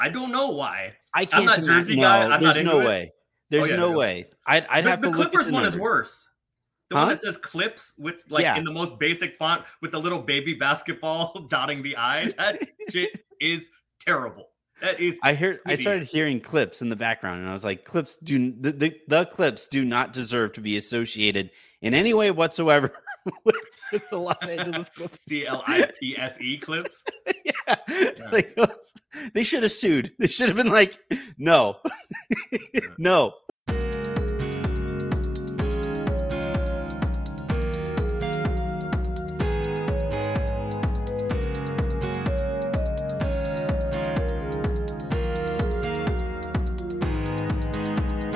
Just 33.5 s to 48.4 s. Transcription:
33.68 analog synth pad F#2 C#3 G#3 A#3, steel-string acoustic guitar C#3 G#3 A#3 F#4, vibraphone A#4, kick, closed hi-hat
33.81 closed hi-hat
33.93 closed hi-hat
34.05 closed hi-hat
34.16 vibraphone G#4, kick, closed hi-hat
34.28 closed hi-hat
34.39 steel-string acoustic guitar C#3 G#3 A#3 F#4, closed hi-hat
34.52 closed hi-hat
34.64 vibraphone F#4, kick, closed hi-hat
34.76 closed hi-hat
34.88 vibraphone F#4
35.00 closed hi-hat
35.12 kick, closed hi-hat
35.24 closed hi-hat
35.36 vibraphone F#4, closed hi-hat
35.47 closed hi-hat
35.58 analog synth pad C#2 F3 D#4, steel-string acoustic guitar D#3 G#3 C#4 F4, vibraphone G#4, kick, closed hi-hat
35.71 closed hi-hat
35.83 closed hi-hat
35.95 closed hi-hat
36.07 vibraphone C#5, kick, closed hi-hat
36.19 closed hi-hat
36.30 steel-string acoustic guitar D#3 G#3 C#4 F4, closed hi-hat
36.43 closed hi-hat
36.54 kick, closed hi-hat
36.66 closed hi-hat
36.90 closed hi-hat
37.02 kick, closed hi-hat
37.14 closed hi-hat
37.26 closed hi-hat
37.38 closed hi-hat
37.49 analog synth pad D#2 D#3 F#3 F5, steel-string acoustic guitar D#3 F#3 A#3 F4, vibraphone A#4, kick, closed hi-hat
37.62 closed hi-hat
37.74 closed hi-hat
37.85 closed hi-hat
37.97 vibraphone G#4, kick, closed hi-hat
38.09 closed hi-hat
38.20 steel-string acoustic guitar D#3 F#3 A#3 F5, closed hi-hat
38.33 closed hi-hat
38.45 vibraphone F#4, kick, closed hi-hat
38.57 closed hi-hat
38.69 vibraphone F#4
38.81 closed hi-hat
38.93 kick, closed hi-hat
39.05 closed hi-hat
39.16 vibraphone F#4, closed hi-hat
39.28 closed hi-hat
39.39 steel-string acoustic guitar G#2 D#3 G#3 B3 G#4, analog synth pad G#2 D#3 B3 G#4, vibraphone G#4, kick, closed hi-hat
39.52 closed hi-hat
39.64 closed hi-hat
39.76 closed hi-hat
39.88 vibraphone C#5, kick, closed hi-hat
40.00 closed hi-hat
40.11 steel-string acoustic guitar G#2 D#3 G#3 B3 G#4, closed hi-hat
40.24 closed hi-hat
40.36 kick, closed hi-hat
40.48 closed hi-hat
40.71 closed hi-hat
40.83 kick, closed hi-hat
40.95 closed hi-hat
41.07 vibraphone B4, closed hi-hat
41.19 closed hi-hat
41.30 analog synth pad F#2 C#3 A#3, steel-string acoustic guitar C#3 G#3 A#3 F#4, kick, closed hi-hat
41.43 closed hi-hat
41.55 closed hi-hat
41.67 closed hi-hat
41.78 kick, closed hi-hat
41.90 closed hi-hat
42.01 steel-string acoustic guitar C#3 G#3 A#3 F#4, closed hi-hat
42.14 closed hi-hat
42.26 vibraphone C#5, kick, closed hi-hat
42.38 closed hi-hat
42.62 closed hi-hat
42.74 vibraphone D#5, kick, closed hi-hat
42.86 closed hi-hat
42.98 closed hi-hat
43.10 closed hi-hat
43.20 analog synth pad C#2 C#3 F3 D#4, steel-string acoustic guitar D#3 G#3 C#4 F4, vibraphone C#5, kick, closed hi-hat
43.33 closed hi-hat
43.45 closed hi-hat
43.57 closed hi-hat
43.69 kick, closed hi-hat
43.81 closed hi-hat
43.91 steel-string acoustic guitar D#3 G#3 C#4 F4, closed hi-hat
44.05 closed hi-hat
44.17 vibraphone A#4, kick, closed hi-hat
44.28 closed hi-hat
44.40 vibraphone G#4
44.52 closed hi-hat
44.64 kick, closed hi-hat
44.76 closed hi-hat
44.88 closed hi-hat
45.00 closed hi-hat
45.11 analog synth pad D#2 D#3 F#3 F5, steel-string acoustic guitar D#3 F#3 A#3 F4, vibraphone A#4, kick, closed hi-hat
45.24 closed hi-hat
45.36 closed hi-hat
45.48 closed hi-hat
45.59 vibraphone G#4, kick, closed hi-hat
45.71 closed hi-hat
45.82 steel-string acoustic guitar D#3 F#3 A#3 F5, closed hi-hat
45.95 closed hi-hat
46.07 vibraphone F#4, kick, closed hi-hat
46.19 closed hi-hat
46.43 closed hi-hat
46.55 kick, closed hi-hat
46.67 closed hi-hat
46.78 vibraphone F4, closed hi-hat
46.90 closed hi-hat
47.01 steel-string acoustic guitar G#2 D#3 G#3 B3 G#4, analog synth pad G#2 G#3 B3 D#4, vibraphone D#4, kick, closed hi-hat
47.14 closed hi-hat
47.26 closed hi-hat
47.38 closed hi-hat
47.50 kick, closed hi-hat
47.62 closed hi-hat
47.72 steel-string acoustic guitar G#2 D#3 G#3 B3 G#4, closed hi-hat
47.86 closed hi-hat
47.97 kick, closed hi-hat
48.09 closed hi-hat
48.21 closed hi-hat
48.32 steel-string acoustic guitar G#2 D#3

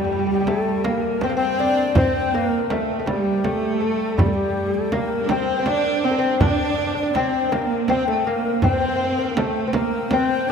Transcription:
Already playing: cello section G3, ney G4
0.04 lute G3
0.12 lute G3
0.19 lute G3
0.27 lute G3, ney G4
0.34 lute G3
0.41 lute G3
0.47 lute A3, ney A4, tombak tek, frame drum
0.84 lute A#3, cello section A#3, ney A#4, tombak tek, frame drum
1.21 cello section C4, lute C4, ney C5, tombak tek, frame drum
1.29 lute A#3
1.36 cello section C4, lute C4, ney C5
1.59 lute D4, ney D5, tombak ka
1.95 cello section C4, lute C4, ney C5, frame drum, tombak dum
2.32 cello section A#3, lute A#3, ney A#4
2.64 cello section A#3
2.70 cello section A3, lute A3, tombak tek, frame drum
3.00 lute A3, ney A4
3.06 lute G3, cello section G3, ney G4, tombak tek, frame drum
3.44 lute A3, cello section A3, tombak tek, frame drum
3.80 lute A3, ney A4, tombak ka
4.18 lute G3, cello section G3, ney G4, tombak dum, frame drum
4.27 ney A4
4.34 ney G4
4.74 ney A4
4.92 cello section A#3, lute A#3, ney A#4, tombak tek, frame drum
5.22 cello section D4
5.29 cello section C4, lute C4, ney C5, tombak tek, frame drum
5.59 lute C4
5.66 cello section D4, lute D4, ney D5, tombak tek, frame drum
5.76 ney C5
5.86 ney A#4
5.96 ney C5
6.03 cello section C4, lute C4, ney C5, tombak ka
6.11 lute A#3
6.19 lute C4, ney C5
6.40 cello section D4, lute D4, ney D5, tombak dum, frame drum
6.50 lute D4
6.57 lute D4
6.65 lute D4
6.70 lute D4
6.78 lute D4
6.87 lute D4
6.95 lute D4, ney D5
7.03 lute D4
7.14 cello section C4, lute C4, ney C5, tombak tek, frame drum
7.52 lute A#3, cello section A#3, ney A#4, tombak tek, frame drum
7.88 lute C4, cello section C4, ney C5, tombak tek, frame drum
8.08 lute A3, cello section A3, ney A4
8.25 cello section A#3, lute A#3, ney A#4, tombak ka
8.62 lute C4, cello section C4, ney C5, frame drum, tombak dum
8.73 lute C4
8.80 lute C4
8.88 lute C4
8.96 lute C4
9.04 lute C4
9.10 lute C4
9.18 lute C4, ney A#4
9.25 lute C4
9.31 lute A#3
9.37 lute A3, cello section A3, tombak tek, frame drum
9.67 lute C4
9.73 lute A#3, cello section A#3, ney A#4, tombak tek, frame drum
10.11 cello section C4, lute C4, ney C5, frame drum

